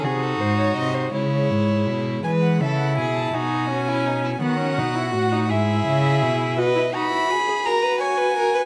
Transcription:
<<
  \new Staff \with { instrumentName = "Violin" } { \time 6/8 \key cis \phrygian \tempo 4. = 55 gis'16 a'16 bis'16 cis''16 dis''16 bis'16 cis''4. | \key e \major gis''16 fis''16 e''16 fis''16 gis''16 a''16 gis''4. | fis''4. e''4. | dis''8 b''4 ais''8 gis''4 | }
  \new Staff \with { instrumentName = "Violin" } { \time 6/8 \key cis \phrygian fis'4. e'4. | \key e \major b'8 a'8 gis'8 fis'8. e'16 dis'16 e'16 | fis'4. gis'4. | b'8 fis'8 gis'8 ais'16 b'16 cis''16 b'16 ais'16 b'16 | }
  \new Staff \with { instrumentName = "Viola" } { \time 6/8 \key cis \phrygian dis'4. gis4. | \key e \major gis8 e'4 dis'8 cis'4 | b16 cis'16 dis'16 e'16 fis'16 dis'16 e'4. | fis'16 e'16 dis'16 e'16 fis'16 gis'16 fis'4. | }
  \new Staff \with { instrumentName = "Cello" } { \clef bass \time 6/8 \key cis \phrygian bis,8 gis,8 bis,8 cis8 gis,8 b,8 | \key e \major e8 cis8 b,8 b,4. | dis8 b,8 a,8 gis,8 cis8 b,8 | r2. | }
>>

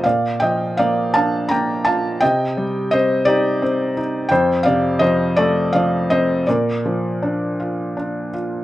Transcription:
<<
  \new Staff \with { instrumentName = "Felt piano" } { \time 6/8 \key bes \major \tempo 4. = 55 <d'' f''>8 <ees'' g''>8 <d'' f''>8 <f'' a''>8 <g'' bes''>8 <f'' a''>8 | <ees'' g''>4 <c'' ees''>8 <g' d''>4 r8 | <c'' g''>8 <d'' f''>8 <c'' ees''>8 <a' d''>8 <d'' f''>8 <c'' ees''>8 | <bes' d''>2~ <bes' d''>8 r8 | }
  \new Staff \with { instrumentName = "Felt piano" } { \time 6/8 \key bes \major bes,8 f8 bes8 d'8 bes8 f'8 | c8 g8 c'8 ees'8 c'8 ees'8 | f,8 c8 f8 a8 f8 c'8 | bes,8 f8 d'8 f'8 d'8 f'8 | }
>>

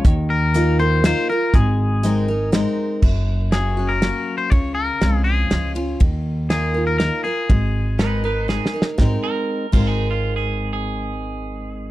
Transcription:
<<
  \new Staff \with { instrumentName = "Clean electric guitar" } { \time 3/4 \key aes \mixolydian \tempo 4 = 121 r8 bes'4 c''8 c''8 bes'8 | aes'2 r4 | r4 aes'8. bes'4 c''16 | des''8 bes'4 aes'4 r8 |
r4 aes'8. bes'16 bes'8 aes'8~ | aes'2 r4 | r2. | r2. | }
  \new Staff \with { instrumentName = "Clean electric guitar" } { \time 3/4 \key aes \mixolydian des''16 r2 r8. | r2. | r2. | r2. |
r2. | r4 <ees' ces''>8 <ees' ces''>8 aes'8. r16 | r8 bes'4 f'16 aes'8 f'8 aes'16~ | aes'8 aes'2~ aes'8 | }
  \new Staff \with { instrumentName = "Steel-string acoustic guitar" } { \time 3/4 \key aes \mixolydian << { r4 <bes ees' f' bes'>8 <f' bes'>8 <bes ees' f' bes'>8 <f' bes'>8 | r4 <aes c' ees' bes'>8 <ees' bes'>8 <aes c' ees' bes'>4 | r4 <ges bes des' ges'>8 <des' ges'>8 <ges bes des' ges'>4 | r4 <f aes des' f'>4 <f aes des' f'>8 <des' f'>8 |
r4 <bes ees' f' bes'>8 <f' bes'>8 <bes ees' f' bes'>8 <f' bes'>8 | r4 <aes c' ees' bes'>8 <ees' bes'>8 <aes c' ees' bes'>8 <ees' bes'>8 | <aes c' ees' bes'>8 r4 <aes c' ees' bes'>4.~ | <aes c' ees' bes'>2. | } \\ { ees2 r4 | aes2 r4 | ges,2 r4 | des2 r4 |
ees2 r4 | aes2 r4 | r2. | r2. | } >> }
  \new Staff \with { instrumentName = "Upright bass" } { \clef bass \time 3/4 \key aes \mixolydian ees,2. | aes,,2. | ges,,2. | des,4 c,4 des,4 |
ees,2. | aes,,2. | aes,,8 r4 aes,,4.~ | aes,,2. | }
  \new DrumStaff \with { instrumentName = "Drums" } \drummode { \time 3/4 <hh bd>4 hh4 <hh sn>4 | <hh bd>4 hh4 <hh sn>4 | <cymc bd>4 <cymr sn>4 <cymr sn>4 | <bd cymr>4 <cymr sn>4 <cymr sn>8 cymr8 |
<bd cymr>4 <cymr sn>4 <cymr sn>4 | <bd cymr>4 <cymr sn>4 \tuplet 3/2 { sn8 sn8 sn8 } | <bd sn>4 r8 <cymc bd>8 r4 | r4 r4 r4 | }
>>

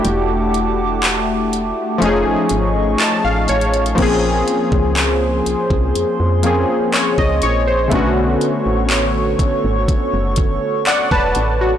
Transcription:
<<
  \new Staff \with { instrumentName = "Analog synth pad" } { \time 4/4 \key ais \phrygian \tempo 4 = 61 << { <fis'' a'' d'''>2 <ees'' cis'''>2 | <gis' bis' bis''>1 | <a' cis'' cis'''>1 | } \\ { a1 | r1 | r1 | } >> }
  \new Staff \with { instrumentName = "Synth keys" } { \time 4/4 \key ais \phrygian << { r2. a''16 f''16 cis''8 | r2. cis''16 dis''16 cis''16 bis'16~ | bis'16 r2 r8. <d'' fis''>16 <b' a''>8 fis'16 | } \\ { <a d' e' fis' g'>2 <f a cis' ees' gis'>2 | <eis ais bis cis' gis'>2~ <eis ais bis cis' gis'>8 <eis ais bis cis' gis'>4. | <cis d a b cis' fis'>1 | } >> }
  \new Staff \with { instrumentName = "FM bass" } { \clef bass \time 4/4 \key ais \phrygian e,,4.~ e,,16 r16 f,,16 gis,,16 gis,,8 r16 a,,16 a,,8 | ais,,8 r16 cis,8. bis,,16 bis,,16 eis,16 eis,8 r8 cis,16 ais,,8 | b,,8 r16 a,,8. gis,,16 gis,,16 fis,,16 fis,,8 r8 e,,16 a,,8 | }
  \new DrumStaff \with { instrumentName = "Drums" } \drummode { \time 4/4 hh8 hh8 <hc hh>8 hh8 hh8 hh8 <hc hh>8 <hh hho>32 hh32 hh32 hh32 | <cymc hh bd>8 hh16 bd16 <hc hh>8 hh16 bd16 hh8 hh8 <hc hh>16 bd16 hh8 | <hh bd>8 hh8 <hc hh>8 <hh bd>8 <hh bd>8 <hh bd>8 <hc hh>16 bd16 hh8 | }
>>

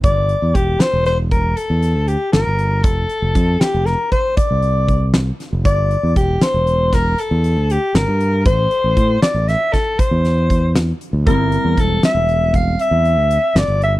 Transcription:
<<
  \new Staff \with { instrumentName = "Soprano saxophone" } { \time 11/8 \key g \dorian \tempo 4 = 118 d''4 g'8 c''8 c''8 bes'8 a'4 g'8 bes'4 | a'4. g'8 bes'8 c''8 d''4. r4 | d''4 g'8 c''4 bes'8 a'4 g'8 bes'4 | c''4. d''8 e''8 a'8 c''4. r4 |
bes'4 a'8 e''4 f''8 e''4. d''8 e''8 | }
  \new Staff \with { instrumentName = "Hollow-body jazz guitar" } { \time 11/8 \key g \dorian r1 r4. | r1 r4. | r1 r4. | r1 r4. |
<g c' e'>1~ <g c' e'>4. | }
  \new Staff \with { instrumentName = "Fingered electric bass" } { \clef bass \time 11/8 \key g \dorian g,,8. e,16 e,,8 r16 e,,4. e,8 d,8 r16 g,,16 g,,8. | f,,8 r16 f,,16 f,8 r16 f,,8 r4 c,2 f,,16 | g,,8. e,16 e,,8 r16 e,,4. e,8 d,8 r16 g,,16 g,8. | a,,8 r16 a,,16 a,8 r16 a,,8 r4 e,2 d,16 |
g,,8. e,16 e,,8 r16 e,,4. e,8 d,8 r16 g,,16 g,,8. | }
  \new DrumStaff \with { instrumentName = "Drums" } \drummode { \time 11/8 <hh bd>8 hh8 <hh bd>8 <hh sn>8 <hh sn>8 <hh bd>8 hh8 hh8 hh8 <hh sn>8 hh8 | <hh bd>8 hh8 <hh bd>8 <hh sn>8 <hh sn>8 <hh bd>8 <hh bd>8 hh8 <hh bd>8 <hh sn>8 <hh sn>8 | <hh bd>8 hh8 <hh bd>8 <hh sn>8 hh8 <hh bd sn>8 hh8 hh8 hh8 <hh sn>8 hh8 | <hh bd>8 hh8 <hh bd>8 <hh sn>8 <hh sn>8 <hh bd sn>8 <hh bd>8 <hh sn>8 <hh bd>8 <hh sn>8 hh8 |
<hh bd>8 hh8 <hh bd>8 <hh sn>8 hh8 <hh bd>8 hh8 hh8 hh8 <hh sn>8 hh8 | }
>>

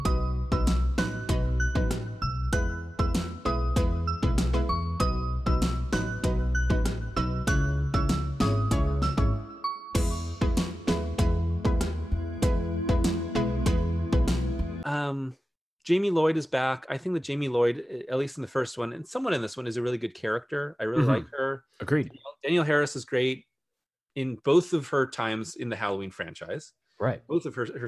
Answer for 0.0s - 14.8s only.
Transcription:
<<
  \new Staff \with { instrumentName = "Synth bell" } { \time 4/4 \key e \major \tempo 4 = 97 dis'''16 r8 e'''8 r16 fis'''8 r8 fis'''16 r8. e'''16 r16 | fis'''16 r8 e'''8 r16 dis'''8 r8 e'''16 r8. cis'''16 r16 | dis'''16 r8 e'''8 r16 fis'''8 r8 fis'''16 r8. e'''16 r16 | fis'''16 r8 e'''8 r16 dis'''8 r8 e'''16 r8. cis'''16 r16 |
r1 | r1 | }
  \new Staff \with { instrumentName = "Synth pluck" } { \time 4/4 \key e \major <fis b dis' b'>16 r8 <fis b dis' b'>16 r8 <fis b dis' b'>16 r16 <fis b dis' b'>16 r8 <fis b dis' b'>16 r4 | <gis b e' b'>16 r8 <gis b e' b'>16 r8 <gis b e' b'>16 r16 <gis b e' b'>16 r8 <gis b e' b'>16 r16 <gis b e' b'>16 r8 | <fis b dis' b'>16 r8 <fis b dis' b'>16 r8 <fis b dis' b'>16 r16 <fis b dis' b'>16 r8 <fis b dis' b'>16 r8 <fis b dis' b'>16 r16 | <gis cis' e' cis''>16 r8 <gis cis' e' cis''>16 r8 <gis cis' e' cis''>16 r16 <gis cis' e' cis''>16 r8 <gis cis' e' cis''>16 r4 |
<gis b e' b'>16 r8 <gis b e' b'>16 r8 <gis b e' b'>16 r16 <gis b e' b'>16 r8 <gis b e' b'>16 r4 | <gis b e' b'>16 r8 <gis b e' b'>16 r8 <gis b e' b'>16 r16 <gis b e' b'>16 r8 <gis b e' b'>16 r4 | }
  \new Staff \with { instrumentName = "Ambient pad" } { \time 4/4 \key e \major r1 | r1 | r1 | r1 |
<gis b e'>1~ | <gis b e'>1 | }
  \new Staff \with { instrumentName = "Upright bass" } { \clef bass \time 4/4 \key e \major b,,8. b,,8. a,,8 b,,8. a,,8. b,,8 | e,8. e,8. b,,8 e,8. b,,8. e,8 | b,,8. b,,8. a,,8 b,,8. a,,8. b,,8 | cis,8. cis,8. gis,,8 cis,8. gis,,16 r4 |
e,8. e,8. dis,8 e,8. dis,8. e,8 | e,8. e,8. b,,8 e,8. b,,8. e,8 | }
  \new DrumStaff \with { instrumentName = "Drums" } \drummode { \time 4/4 <hh bd>8. bd16 <hh sn>8 sn8 <hh bd>8. bd16 <hh ss sn>4 | <hh bd>8. bd16 <hh sn>4 <hh bd>8. bd16 <hh ss sn>4 | <hh bd>8. bd16 <hh sn>8 sn8 <hh bd>8. bd16 <hh ss sn>4 | <hh bd>8. bd16 <hh sn>8 sn8 <hh bd>8 sn16 bd16 r4 |
<cymc hh bd>8. bd16 <hh sn>8 sn8 <hh bd>8. bd16 <hh ss sn>4 | <hh bd>8. bd16 <hh sn>4 <hh bd>8. bd16 <hh ss sn>4 | }
>>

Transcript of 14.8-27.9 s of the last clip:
um Jamie Lloyd is back. I think that Jamie Lloyd, uh, at least in the first one, and someone in this one, is a really good character. I really Mhm. like her. Agreed. Danielle Harris is great in both of her times in the Halloween franchise. Right. Both of her her